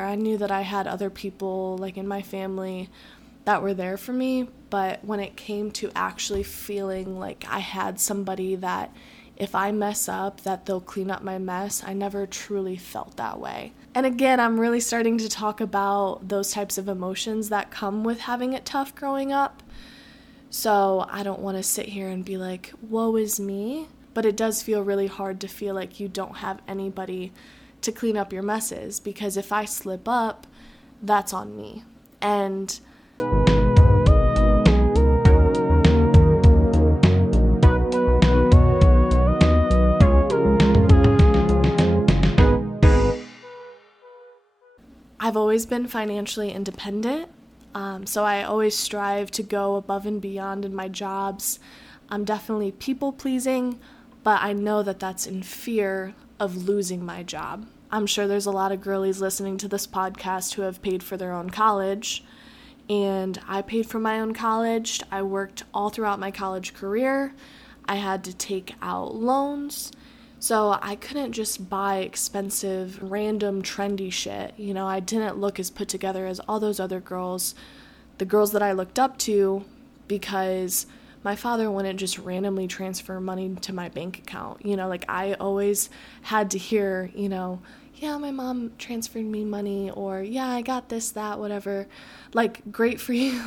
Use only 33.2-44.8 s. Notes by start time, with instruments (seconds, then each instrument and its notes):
Already playing: analog synth pad B2 D#3 G#3 D#4, analog polysynth B3 D#4 G#4 B4, analog synth lead B4
33.32 analog synth bass G#1
33.47 analog synth bass G#1, snare, closed hi-hat
33.76 analog synth bass G#2, kick, closed hi-hat, mid tom
34.06 analog synth bass G#1, analog synth lead D#5, kick, closed hi-hat
34.36 analog synth bass G#1, closed hi-hat
34.66 analog synth bass B1, analog synth lead G#4, snare, closed hi-hat
34.95 analog synth bass C#2, analog synth lead A#4, closed hi-hat
35.25 analog synth bass D#2, analog synth pad C#3 F#3 A#3, analog polysynth C#4 D#4 F#4 A#4, kick, closed hi-hat
35.55 closed hi-hat
35.70 analog synth bass D#2
35.85 analog synth bass D#2, snare, closed hi-hat
36.14 analog synth bass D#3, kick, closed hi-hat, mid tom
36.44 analog synth bass D#2, kick, closed hi-hat
36.74 analog synth bass D#2, closed hi-hat
37.03 analog synth bass F#2, snare, closed hi-hat
37.33 analog synth bass A#1, closed hi-hat
37.63 analog synth bass B1, analog synth pad D#3 B3 F#4, analog polysynth B3 D#4 F#4 B4, analog synth lead B4, kick, closed hi-hat
37.92 analog synth lead B4, closed hi-hat
38.07 analog synth bass B1
38.22 analog synth bass B1, analog synth lead B4, snare, closed hi-hat
38.52 analog synth bass B2, analog synth lead C#5, kick, closed hi-hat, mid tom
38.81 analog synth bass B1, kick, closed hi-hat
39.11 analog synth bass B1, closed hi-hat
39.26 analog synth lead D#5
39.41 analog synth bass D#2, snare, closed hi-hat
39.70 analog synth bass B1, closed hi-hat
40.00 analog synth bass C#2, analog synth pad C#3 F3 G#3 F4, analog polysynth G#3 C#4 F4 G#4, analog synth lead C#5, kick, closed hi-hat
40.30 analog synth lead A#4, closed hi-hat, cowbell
40.45 analog synth bass C#2
40.60 analog synth bass C#2, snare, closed hi-hat
40.75 mid tom
40.89 analog synth bass C#3, analog synth lead G#4, kick, closed hi-hat, mid tom
41.04 mid tom
41.19 analog synth bass C#2, kick, snare, closed hi-hat
41.34 snare
41.49 analog synth bass C#2, closed hi-hat
41.64 snare
41.78 analog synth bass F2, snare, closed hi-hat
42.08 analog synth bass F#1, snare, closed hi-hat
42.23 snare
42.38 analog synth bass G#1, analog synth pad B2 D#3 G#3 D#4, analog polysynth B3 D#4 G#4, analog synth lead B4, kick, snare
42.83 analog synth bass G#1, analog polysynth B3 D#4 G#4, analog synth lead B4, kick, crash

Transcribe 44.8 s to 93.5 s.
I've always been financially independent um, so I always strive to go above and beyond in my jobs. I'm definitely people pleasing, but I know that that's in fear of losing my job. I'm sure there's a lot of girlies listening to this podcast who have paid for their own college. And I paid for my own college. I worked all throughout my college career. I had to take out loans. So I couldn't just buy expensive, random, trendy shit. You know, I didn't look as put together as all those other girls, the girls that I looked up to, because my father wouldn't just randomly transfer money to my bank account. You know, like I always had to hear, you know, yeah, my mom transferred me money, or yeah, I got this, that, whatever. Like, great for you.